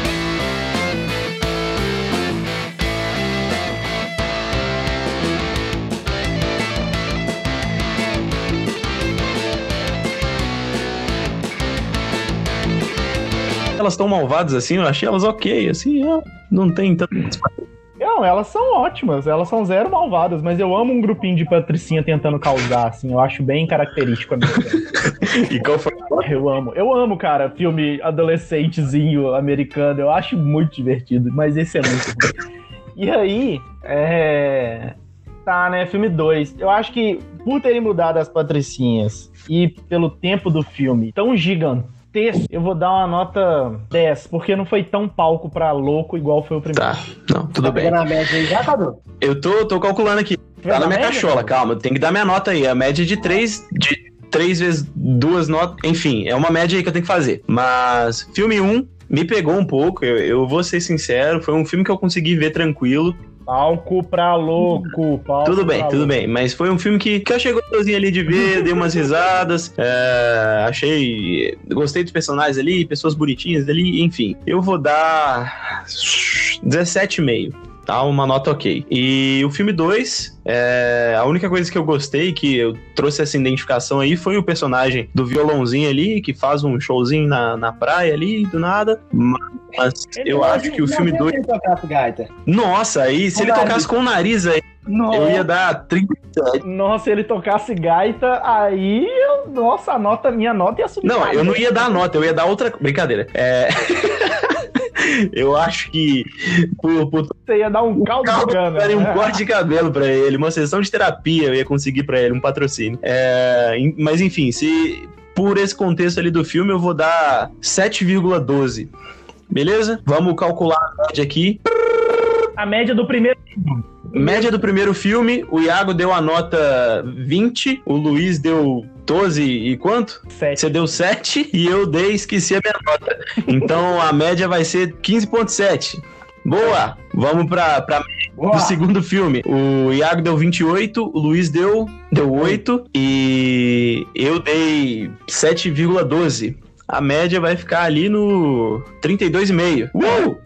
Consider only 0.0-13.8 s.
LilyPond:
<<
  \new Staff \with { instrumentName = "Lead electric guitar" } { \time 4/4 \key a \minor \tempo 4 = 174 e''4 e''4 c''8 b'4 a'8~ | a'2~ a'8 r4. | e''4 e''8 e''2~ e''8~ | e''2. r4 |
r4 \tuplet 3/2 { r4 d''8 e''8 d''8 d''8 e''8 d''8 d''8 } | \tuplet 3/2 { e''8 d''8 e''8~ } e''2~ e''8 r8 | \tuplet 3/2 { r4 a'8 g'8 a'8 g'8 c''8 a'8 c''8 a'8 d''8 c''8 } | \tuplet 3/2 { d''8 c''8 e''8 } c''4 r2 |
r1 | \tuplet 3/2 { r4 a'8 g'8 a'8 g'8 c''8 a'8 c''8 a'8 d''8 c''8 } | }
  \new Staff \with { instrumentName = "Distorted electric guitar" } { \clef bass \time 4/4 \key a \minor <a, e a>4 <c g c'>4 <f c' f'>8 <a, e>8 <a, e a>8 r8 | <a, e a>4 <c g c'>4 <f c' f'>8 <a, e>8 <a, e a>8 r8 | <a, e a>4 <c g c'>4 <f c' f'>8 <a, e>8 <a, e a>8 r8 | <a, e a>4 <c g c'>4 <c g c'>4 <e b e'>8 <a, e a>8 |
<a, e a>8 <a, e>8 r8 <c g c'>8 <a, e>8 <a, e a>8 <a e' a'>8 <a, e>8 | <a, e a>8 <a, e>8 r8 <c g c'>8 <a, e>8 <a, e a>8 <a e' a'>8 <a, e>8 | <a, e a>8 <a, e>8 r8 <c g c'>8 <a, e>8 <a, e a>8 <a e' a'>8 <a, e>8 | <a, e a>8 <a, e>8 r8 <c g c'>8 <b, fis b>2 |
<a, e a>8 <a, e>8 r8 <c g c'>8 <a, e>8 <a, e a>8 <a e' a'>8 <a, e>8 | <a, e a>8 <a, e>8 r8 <c g c'>8 <a, e>8 <a, e a>8 <a e' a'>8 <a, e>8 | }
  \new Staff \with { instrumentName = "Distorted electric guitar" } { \clef bass \time 4/4 \key a \minor <a, e a>4 <c g c'>4 <f c' f'>8 <a, e>8 <a, e a>8 r8 | <a, e a>4 <c g c'>4 <f c' f'>8 <a, e>8 <a, e a>8 r8 | <a, e a>4 <c g c'>4 <f c' f'>8 <a, e>8 <a, e a>8 r8 | <a, e a>4 <c g c'>4 <c g c'>4 <e b e'>8 <a, e a>8 |
<a, e a>8 <a, e>8 r8 <c g c'>8 <a, e>8 <a, e a>8 <a e' a'>8 <a, e>8 | <a, e a>8 <a, e>8 r8 <c g c'>8 <a, e>8 <a, e a>8 <a e' a'>8 <a, e>8 | <a, e a>8 <a, e>8 r8 <c g c'>8 <a, e>8 <a, e a>8 <a e' a'>8 <a, e>8 | <a, e a>8 <a, e>8 r8 <c g c'>8 <b, fis b>2 |
<a, e a>8 <a, e>8 r8 <c g c'>8 <a, e>8 <a, e a>8 <a e' a'>8 <a, e>8 | <a, e a>8 <a, e>8 r8 <c g c'>8 <a, e>8 <a, e a>8 <a e' a'>8 <a, e>8 | }
  \new Staff \with { instrumentName = "Overdriven electric guitar" } { \clef bass \time 4/4 \key a \minor <a, e a>4 <c g c'>4 <f c' f'>8 <a, e>8 <a, e a>8 r8 | <a, e a>4 <c g c'>4 <f c' f'>8 <a, e>8 <a, e a>8 r8 | <a, e a>4 <c g c'>4 <f c' f'>8 <a, e>8 <a, e a>8 r8 | <a, e a>4 <c g c'>4 <c g c'>4 <e b e'>8 <a, e a>8 |
<a, e a>8 <a, e>8 r8 <c g c'>8 <a, e>8 <a, e a>8 <a e' a'>8 <a, e>8 | <a, e a>8 <a, e>8 r8 <c g c'>8 <a, e>8 <a, e a>8 <a e' a'>8 <a, e>8 | <a, e a>8 <a, e>8 r8 <c g c'>8 <a, e>8 <a, e a>8 <a e' a'>8 <a, e>8 | <a, e a>8 <a, e>8 r8 <c g c'>8 <b, fis b>2 |
<a, e a>8 <a, e>8 r8 <c g c'>8 <a, e>8 <a, e a>8 <a e' a'>8 <a, e>8 | <a, e a>8 <a, e>8 r8 <c g c'>8 <a, e>8 <a, e a>8 <a e' a'>8 <a, e>8 | }
  \new Staff \with { instrumentName = "Picked electric bass" } { \clef bass \time 4/4 \key a \minor a,,4 c,4 f,8 a,,8 a,,8 r8 | a,,4 c,4 f,8 a,,8 a,,8 r8 | a,,4 c,4 f,8 a,,8 a,,8 r8 | a,,4 c,4 c,4 e,8 a,,8 |
a,,8 a,,8 r8 c,8 a,,8 a,,8 a,8 a,,8 | a,,8 a,,8 r8 c,8 a,,8 a,,8 a,8 a,,8 | a,,8 a,,8 r8 c,8 a,,8 a,,8 a,8 a,,8 | a,,8 a,,8 r8 c,8 b,,2 |
a,,8 a,,8 r8 c,8 a,,8 a,,8 a,8 a,,8 | a,,8 a,,8 r8 c,8 a,,8 a,,8 a,8 a,,8 | }
  \new DrumStaff \with { instrumentName = "Drums" } \drummode { \time 4/4 <cymc hho bd>4 hho4 <hho sn>4 hho4 | <hho bd>4 <hho bd>4 <hho sn>8 sn8 hho4 | <hho bd>4 hho4 <hho sn>4 hho4 | <bd tommh>4 <bd toml>4 bd8 sn8 sn8 tomfh8 |
<cymc bd>8 bd8 <cymc sn>8 bd8 <cymc bd>8 bd8 <cymc sn>8 bd8 | <cymc bd>8 bd8 <cymc sn>8 bd8 <cymc bd>8 bd8 <cymc sn>8 bd8 | <cymc bd>8 bd8 <cymc sn>8 bd8 <cymc bd>8 bd8 <cymc sn>8 bd8 | <cymc bd>8 bd8 <cymc sn>8 bd8 <cymc bd>4 <cymc sn>4 |
<cymc bd>8 bd8 <cymc sn>8 bd8 <cymc bd>8 bd8 <cymc sn>8 bd8 | <cymc bd>8 bd8 <cymc sn>8 bd8 <cymc bd>8 bd8 <cymc sn>8 bd8 | }
>>